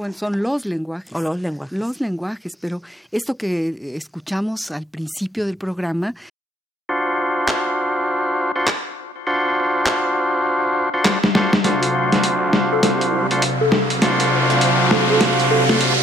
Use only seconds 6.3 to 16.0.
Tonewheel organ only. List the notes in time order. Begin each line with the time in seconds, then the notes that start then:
6.89 D4 F4 F#4 C5
8.56 D4 F4 F#4 C5
9.27 D4 F4 F#4 C5
10.94 D4 F4 F#4 C5
11.35 D4 F4 F#4 C5
11.64 D4 F4 F#4 C5
13.31 D4 F4 F#4 C5
14.02 D4 F4 F#4 C5
15.69 D4 F4 F#4 C5